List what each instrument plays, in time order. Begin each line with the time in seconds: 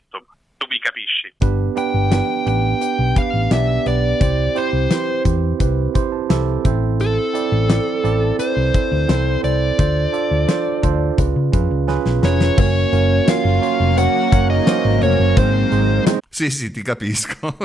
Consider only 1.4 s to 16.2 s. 1.41 picked electric bass G1, tine electric piano B3 D4 G4 B4, kick, closed hi-hat
1.76 tine electric piano B3 D4 G4 B4, lead electric guitar G5, closed hi-hat
1.94 picked electric bass G1
2.10 tine electric piano B3 D4 G4 B4, lead electric guitar G5, snare, closed hi-hat
2.45 picked electric bass A1, tine electric piano B3 D4 G4 B4, lead electric guitar G5, closed hi-hat
2.80 tine electric piano B3 D4 G4 B4, closed hi-hat
2.99 picked electric bass B1
3.15 tine electric piano B3 D4 G4 B4, lead electric guitar F5, kick, closed hi-hat
3.34 picked electric bass A1
3.51 picked electric bass B1, tine electric piano B3 D4 G4 D5, lead electric guitar E5, snare, closed hi-hat
3.86 picked electric bass B1, tine electric piano B3 D4 G4 B4, lead electric guitar D5, closed hi-hat
4.20 picked electric bass C2, tine electric piano C4 E4 G4 C5, kick, closed hi-hat
4.55 tine electric piano C4 E4 G4 C5, lead electric guitar C5, closed hi-hat
4.73 picked electric bass C2
4.90 tine electric piano C4 E4 G4 B4, snare, closed hi-hat
5.24 picked electric bass E2, tine electric piano C4 E4 G4 C5, kick, closed hi-hat
5.59 picked electric bass C2, tine electric piano C4 E4 G4 B4, kick, closed hi-hat
5.94 tine electric piano C4 E4 G4 C5 C6, kick, closed hi-hat
6.12 tine electric piano A5
6.29 picked electric bass C2, tine electric piano C4 E4 G4 A4 G5, snare, closed hi-hat
6.64 picked electric bass A1, tine electric piano C4 E4 A4 C5 E5, kick, closed hi-hat
7.00 lead electric guitar A4, closed hi-hat
7.33 tine electric piano C4 E4 A4 D5, closed hi-hat
7.52 picked electric bass A1
7.69 tine electric piano C4 E4 A4 D5, snare, closed hi-hat
8.04 picked electric bass A1, tine electric piano C4 E4 A4 D5, closed hi-hat
8.39 tine electric piano C4 E4 A4 B4, lead electric guitar C5, closed hi-hat
8.57 picked electric bass C2
8.74 tine electric piano C4 E4 A4 C5, kick, closed hi-hat
8.92 picked electric bass D2
9.08 picked electric bass C2, tine electric piano C4 E4 A4 C5, snare, closed hi-hat
9.43 picked electric bass C2, tine electric piano C4 E4 A4 C5, lead electric guitar D5, closed hi-hat
9.78 picked electric bass D2, tine electric piano D4 F4 A4 C5, kick, closed hi-hat
10.13 tine electric piano D4 F4 A4 D5, closed hi-hat
10.31 picked electric bass D2
10.48 tine electric piano D4 F4 A4 C5, snare, closed hi-hat
10.83 picked electric bass D2, tine electric piano D4 F4 A4 C5, kick, closed hi-hat
11.18 picked electric bass C#2, tine electric piano C#4 F4 G#4 B4, kick, closed hi-hat
11.36 picked electric bass C#3
11.52 picked electric bass F2, tine electric piano C#4 F4 G#4 B4 F5, kick, closed hi-hat
11.71 picked electric bass C#2
11.88 tine electric piano C#4 F4 G#4 B4 G#5, snare
12.06 picked electric bass B1, snare
12.22 picked electric bass F1, tine electric piano C#4 F4 G#4 B4 A#5, violin section C#4, lead electric guitar C#5, snare
12.40 snare
12.57 picked electric bass F#1, ambient pad C#3 F#3 A#3 A#4, tine electric piano A#3 C#4 F#4 A#4 C#5, violin section C#4, lead electric guitar C#5, kick, crash, cowbell
12.92 picked electric bass F#1, tine electric piano A#3 C#4 F#4 A#4 C#5, closed hi-hat
13.27 tine electric piano A#3 C#4 F#4 A#4 C#5, violin section F4, lead electric guitar F5, snare, closed hi-hat, tambourine, cowbell
13.45 picked electric bass F#1
13.62 tine electric piano A#3 C#4 F#4 A#4 C#5, closed hi-hat
13.80 picked electric bass F1
13.97 tine electric piano A#3 C#4 F#4 A#4 C#5, violin section F#4, lead electric guitar F#5, closed hi-hat, cowbell
14.31 picked electric bass F#1, tine electric piano A#3 C#4 F#4 A#4 C#5, kick, closed hi-hat
14.50 violin section D#4, lead electric guitar D#5
14.66 tine electric piano A#3 C#4 F#4 A#4 C5, snare, closed hi-hat, tambourine, cowbell
14.85 picked electric bass G#1
15.01 picked electric bass F1, tine electric piano A#3 C#4 F#4 A#4 C#5, violin section C#4, lead electric guitar C#5, closed hi-hat
15.20 picked electric bass F#1
15.36 picked electric bass G#1, ambient pad C3 D#3 G#3 D#4, tine electric piano G#3 C4 D#4 G#4 C5, violin section C4, lead electric guitar C5, kick, closed hi-hat, cowbell
15.71 picked electric bass G#1, tine electric piano G#3 C4 D#4 G#4 C5, closed hi-hat
16.06 tine electric piano G#3 C4 D#4 G#4 C5, snare, closed hi-hat, tambourine, cowbell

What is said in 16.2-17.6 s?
Sì, sì, ti capisco,